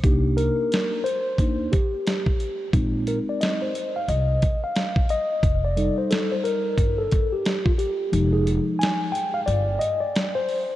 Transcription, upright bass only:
X:1
M:4/4
L:1/16
Q:"Swing 16ths" 1/4=89
K:Cm
V:1 name="Upright bass" clef=bass
C,,3 z4 z D,,2 z6 | B,,,3 z4 z C,,2 z6 | F,,,3 z4 z G,,,2 z6 | F,,,3 z4 z G,,,2 z6 |]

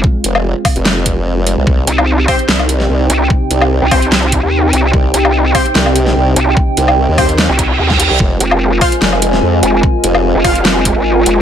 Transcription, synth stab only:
X:1
M:4/4
L:1/16
Q:"Swing 16ths" 1/4=147
K:Fm
V:1 name="Synth stab"
z16 | z6 [CGc] z8 z | z6 [CGc]8- [CGc]2- | [CGc]6 [CGc] z8 z |
z6 [CGc]8- [CGc]2 | z6 [Fcf] z8 z | z6 [Fcf]8- [Fcf]2 |]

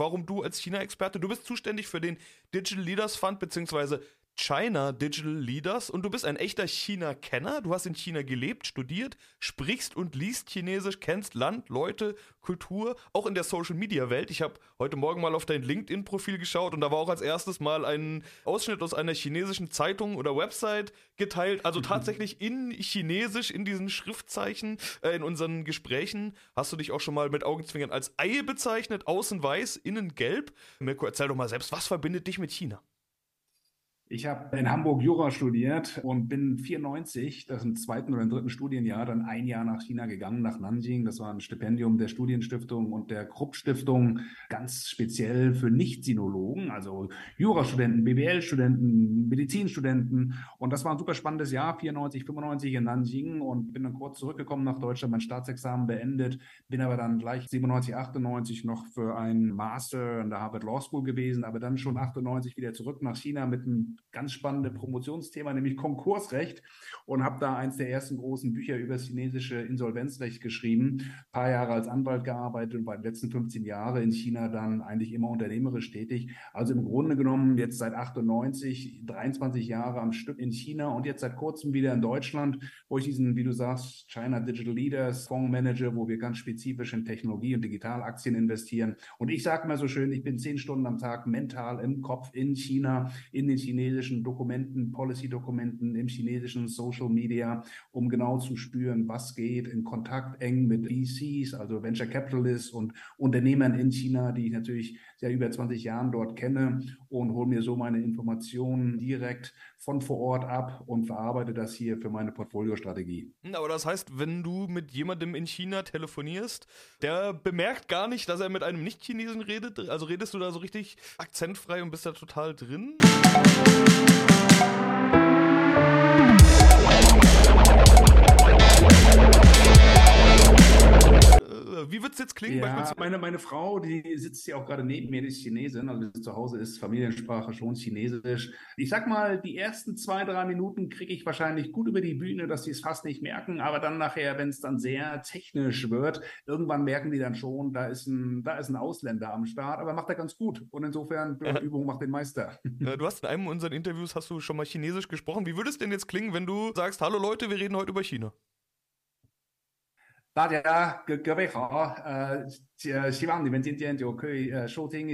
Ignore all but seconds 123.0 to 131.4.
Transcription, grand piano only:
X:1
M:4/4
L:1/8
Q:1/4=143
K:Am
V:1 name="Grand piano"
[A,A]3 [A,A]3 [G,G]2- | [G,G]2 [E,E]3 [D,D]3 | z8 | z8 |
z8 |]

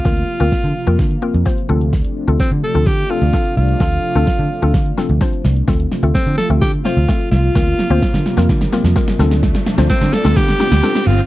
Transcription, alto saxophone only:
X:1
M:4/4
L:1/8
Q:1/4=128
K:Dm
V:1 name="Alto saxophone"
F4- F z3 | z2 C A G F2 F- | F4- F z3 | z2 C A G F2 F- |
F4- F z3 | z2 C A G3 F |]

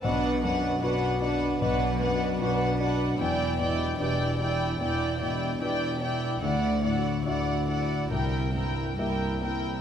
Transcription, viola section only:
X:1
M:4/4
L:1/8
Q:1/4=74
K:Em
V:1 name="Viola section"
D D D D D D D D | E E E E E E E E | E E E E E E E E |]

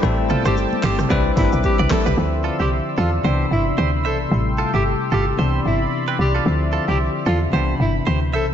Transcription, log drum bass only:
X:1
M:4/4
L:1/16
Q:"Swing 16ths" 1/4=112
K:C
V:1 name="Log drum bass" clef=bass
A,,,3 G,,,2 z G,,,2 C,,2 G,,, B,,, z C,, z C,, | D,,3 C,,2 z E,,2 C,,2 G,,,2 D,,2 B,,,2 | A,,,3 G,,,2 z G,,,2 C,,2 G,,,2 z2 C,,2 | D,,3 C,,2 z E,,2 C,,2 G,,,2 D,,2 B,,,2 |]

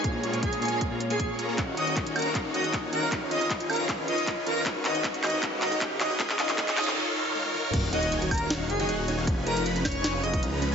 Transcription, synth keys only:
X:1
M:4/4
L:1/16
Q:1/4=156
K:Ebm
V:1 name="Synth keys"
[B,,B,FAd]3 [B,,B,FAd]2 z [B,,B,FAd] z2 [B,,B,FAd]3 [B,FAd]2 z2 | z16 | z16 | z16 |
z16 | z16 | z16 |]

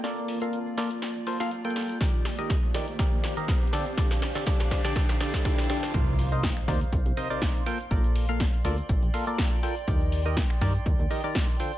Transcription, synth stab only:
X:1
M:4/4
L:1/16
Q:"Swing 16ths" 1/4=122
K:Eblyd
V:1 name="Synth stab"
[B,FABd]3 [B,FABf] z2 [B,FABd] z3 [B,FABc] [B,FABf] z [B,FABg]3 | [E,EGBd]3 [E,EGBe] z2 [E,EGBd] z [E,EGBd]3 [E,EGBe] z2 [D,DGAd] z | [D,DGAd]3 [D,DGAd] [D,DGAd]3 [D,DGAd] [D,DGAd]2 [D,DGAd]2 [D,DGAd]2 [D,DGAd]2 | [C,EBcd]3 [C,EBce] z2 [C,EBcd] z3 [C,EBce] [C,EBcd]3 [B,FABg] z |
[B,FABd]3 [B,FABf] z2 [B,FABd] z3 [B,FABf] [B,FABd]3 [FABg] z | [E,EGBd]3 [E,EGBe] z2 [E,EGBd] z3 [E,EGBe] [E,EGBd]3 [D,FAcg] z |]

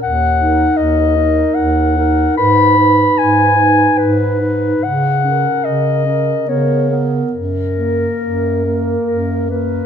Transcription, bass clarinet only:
X:1
M:3/4
L:1/8
Q:1/4=72
K:F#
V:1 name="Bass clarinet" clef=bass
D,,2 D,,2 D,,2 | G,,2 G,,2 G,,2 | C,2 C,2 C,2 | F,,2 F,,2 F,,2 |]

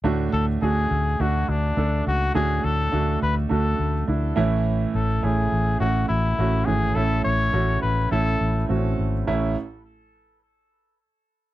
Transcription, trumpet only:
X:1
M:4/4
L:1/8
Q:1/4=104
K:A
V:1 name="Trumpet"
z A G2 F D2 F | G A2 B A2 z2 | z A G2 F E2 G | A c2 B A2 z2 |
z8 |]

